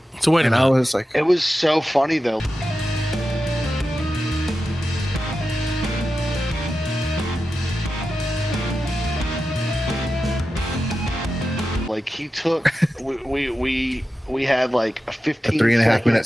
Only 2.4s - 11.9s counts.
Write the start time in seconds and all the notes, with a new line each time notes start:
2.45 G#1, kick, crash
2.61 G#1 F4 F5, crash
2.70 D#4 D#5
2.79 G#1, crash
2.96 G#1, crash
3.13 A#1 D4 D5, snare, crash
3.30 crash
3.46 A#1, crash
3.64 D2 C4 C5, crash
3.80 D#2 D4 D5, kick, crash
3.97 D#2 D#4 D#5, crash
4.14 A#2, crash
4.31 D#2, crash
4.48 F1, snare, crash
4.66 F1, crash
4.82 F1, crash
4.99 G1, crash
5.15 G#1 G#2 D#3 G#3 C4 D#4, kick, crash
5.32 G#1 F4 F5, crash
5.41 D#4 D#5
5.49 G#1, crash
5.67 G#1, crash
5.83 A#1 A#2 D3 F3 A#3 D4 D5, snare, crash
6.01 crash
6.18 A#1, crash
6.34 A#1 C4 C5, crash
6.51 D#2 D#3 G3 A#3 D4 D#4 D5, kick, crash
6.68 D#2 D#4 D#5, crash
6.85 A#2, crash
7.02 D#2, crash
7.18 F1 F2 C3 F3 A3 C4 F4, snare, crash
7.35 F1, crash
7.52 F1, crash
7.69 A1, crash
7.85 G#1 G#2 D#3 G#3 C4 D#4, kick, crash
8.02 G#1 F4 F5, crash
8.11 D#4 D#5
8.20 G#1, crash
8.37 G#1, crash
8.52 A#1 A#2 D3 F3 A#3 D4 D5, snare, crash
8.70 crash
8.85 A#1 F4 F5, crash
9.04 D2, crash
9.17 D#3 D#4 D#5
9.21 D#2 G3 A#3 D#4, kick, crash
9.38 D#2, crash
9.51 A#2 D#4 D#5
9.56 crash
9.70 B1 E4 E5, crash
9.88 C2 C3 G3 C4 E4, snare, crash
10.06 C2, crash
10.23 C2, snare
10.40 E2, floor tom
10.55 F1 F2 C3 F3 A3 C4, kick, crash
10.73 F1 F2 C3 F3 A3, crash
10.90 F1 F2 C3 F3 A3 G#5, snare, crash
11.06 F2 C3 F3 A3 C4 F5, kick, crash
11.24 F1 F2 C3 F3 A3 D#5, kick, crash
11.41 F2 C3 F3 A3 C5, crash
11.57 F1 F2 C3 F3 A3 C4 G#4, snare, crash
11.74 F2 C3 F3 A3 F4, kick, crash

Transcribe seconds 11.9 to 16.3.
Like he took, we, we we we had like a "A fifteen three and a half second- minute